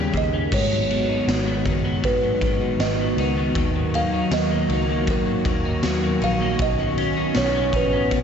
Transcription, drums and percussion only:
0.14 kick, closed hi-hat
0.52 kick, crash
0.91 ride
1.28 snare, ride, tambourine
1.66 kick, ride
2.04 kick, ride
2.41 kick, ride
2.80 snare, ride, tambourine
3.18 ride
3.55 kick, ride
3.94 ride
4.31 snare, ride, tambourine
4.70 ride
5.07 kick, ride
5.45 kick, ride
5.83 snare, ride, tambourine
6.22 ride
6.59 kick, ride
6.98 ride
7.35 snare, ride, tambourine
7.73 kick, ride
8.11 kick, ride

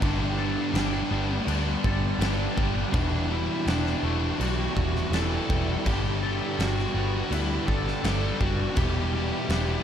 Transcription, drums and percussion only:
0.02 kick, crash
0.75 snare, crash
1.48 crash
1.84 kick
2.21 snare, crash
2.58 kick
2.94 kick, crash
3.68 snare, crash
3.86 snare
4.41 crash
4.77 kick
4.96 snare
5.13 snare, crash
5.50 kick
5.86 kick, crash
6.60 snare, crash
6.79 snare
7.32 crash
7.68 kick
7.88 snare
8.04 snare, crash
8.41 kick
8.76 kick, crash
9.50 snare, crash

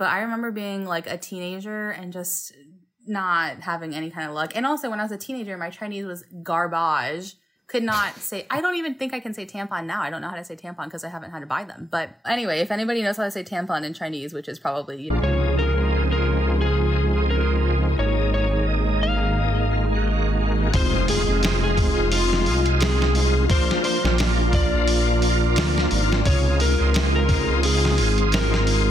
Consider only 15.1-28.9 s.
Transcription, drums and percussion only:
20.74 kick, open hi-hat
21.08 open hi-hat
21.43 snare, open hi-hat
21.77 kick, open hi-hat
22.12 open hi-hat
22.33 snare
22.46 open hi-hat
22.66 closed hi-hat
22.81 snare, open hi-hat
23.02 snare
23.15 open hi-hat
23.50 kick, open hi-hat
23.71 snare
23.84 open hi-hat
24.05 snare
24.18 snare, open hi-hat
24.53 kick, open hi-hat
24.88 open hi-hat
25.22 open hi-hat
25.56 snare, open hi-hat
25.78 snare
25.91 open hi-hat
26.12 snare
26.25 kick, open hi-hat
26.60 open hi-hat
26.94 snare, open hi-hat
27.29 kick, open hi-hat
27.63 open hi-hat
27.85 snare
27.98 open hi-hat
28.18 closed hi-hat
28.32 snare, open hi-hat
28.54 snare
28.67 open hi-hat

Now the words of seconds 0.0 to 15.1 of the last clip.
but I remember being like a teenager and just not having any kind of luck. And also when I was a teenager, my Chinese was garbage. Could not say, I don't even think I can say tampon now. I don't know how to say tampon because I haven't had to buy them. But anyway, if anybody knows how to say tampon in Chinese, which is probably, you